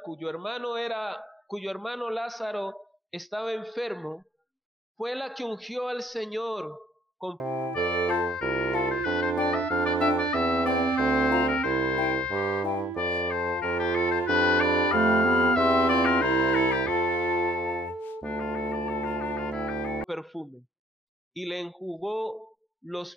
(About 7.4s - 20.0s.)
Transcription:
Already playing: bassoon C3
7.42 clarinet E4, flute G5
7.75 bassoon F2, clarinet A4, oboe D5
8.08 french horn F4, oboe C5, flute A5
8.41 bassoon C2, clarinet F4, oboe A#4
8.73 french horn F4, oboe A4, flute A5
8.91 oboe C5
9.04 bassoon F2, clarinet D4, oboe B4
9.22 oboe C5
9.37 french horn D4, oboe D5, flute G5
9.54 oboe E5
9.70 bassoon F2, clarinet D4, oboe F5
9.86 oboe D5
10.01 french horn D4, oboe E5, flute G5
10.18 oboe D5
10.34 bassoon E2, clarinet C4, oboe E5
10.65 french horn C4, oboe D5, flute G5
10.97 bassoon D2, oboe C5
11.31 french horn F4, flute A#5
11.48 oboe A#4
11.64 bassoon C2, clarinet E4, oboe C5
11.98 french horn E4, flute G5
12.31 bassoon G2, clarinet G4
12.64 french horn E4, clarinet E4, flute G5
12.96 bassoon F2, oboe D5
13.29 french horn F4, oboe C5, flute A5
13.62 bassoon F2, clarinet F4, oboe A#4
13.79 oboe G4
13.95 french horn F4, oboe A4, flute A5
14.11 oboe C5
14.27 bassoon F2, clarinet D4, french horn G4, oboe B4, flute B5
14.60 french horn G4, oboe D5, flute B5
14.92 bassoon F2, clarinet A3, oboe F5
15.25 clarinet B3, french horn G4, flute B5
15.56 bassoon E2, clarinet C4, french horn G4, oboe E5, flute C6
15.89 french horn F4, oboe D5
16.05 oboe A#4
16.21 bassoon C2, french horn E4, clarinet E4, oboe C5, flute A#5
16.55 oboe A4
16.72 oboe G4
16.87 bassoon F2, clarinet F4, french horn F4, oboe A4, flute A5
17.55 french horn F4
17.89 french horn A4
18.23 bassoon D2, french horn A3, oboe D4, clarinet F4, flute A5
18.39 oboe F4
18.56 oboe A4
18.72 oboe D5
18.89 oboe A4
19.04 oboe F4
19.20 oboe D4
19.37 oboe F4
19.52 oboe E4, clarinet E4, flute G5
19.68 oboe G4
19.85 oboe A4

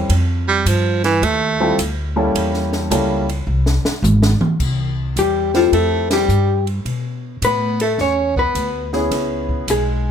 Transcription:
Already playing: upright piano E4 A4
0.09 upright bass F2, kick, ride
0.48 baritone saxophone G3
0.66 upright bass G2, baritone saxophone F3, kick, hi-hat pedal, ride
1.04 baritone saxophone E3, snare, ride
1.22 upright bass D#2, baritone saxophone A3, kick, ride
1.60 upright piano G3 C4 E4 F4 A4
1.78 upright bass D2, kick, hi-hat pedal, ride
2.16 upright piano G3 A#3 C#4 E4 A4
2.35 upright bass E2, kick, ride
2.54 snare
2.73 snare
2.90 upright bass C#2, upright piano G3 A#3 C#4 E4 A4, kick, hi-hat pedal, ride
3.29 ride
3.47 upright bass C2
3.66 snare
3.84 muted upright bass stroke, snare
4.02 upright bass G#1, hi-hat pedal, mid tom
4.22 snare
4.40 muted upright bass stroke, mid tom
4.60 upright bass C2, kick, crash
5.16 upright bass E2, baritone saxophone G3, hollow-body jazz guitar G4, kick, hi-hat pedal, ride
5.54 baritone saxophone F3, upright piano A3 C4 E4 G4, hollow-body jazz guitar F4, snare, ride
5.72 upright bass F2, baritone saxophone A3, hollow-body jazz guitar A4, kick, ride
6.10 baritone saxophone G3, hollow-body jazz guitar G4, snare, ride
6.28 upright bass G2, hi-hat pedal
6.67 ride
6.85 upright bass B2, kick, ride
7.42 upright bass A2, baritone saxophone B3, hollow-body jazz guitar B4, kick, hi-hat pedal, ride
7.80 baritone saxophone A3, hollow-body jazz guitar A4, ride
7.98 upright bass E2, baritone saxophone C#4, hollow-body jazz guitar C#5, kick, snare
8.36 baritone saxophone B3, hollow-body jazz guitar B4, kick
8.55 upright bass D2, kick, hi-hat pedal, ride
8.93 upright piano B3 C#4 E4 G#4, snare
9.11 upright bass C#2, kick, snare, ride
9.49 kick
9.67 upright bass B1, baritone saxophone G#3, hollow-body jazz guitar G#4, kick, hi-hat pedal, ride

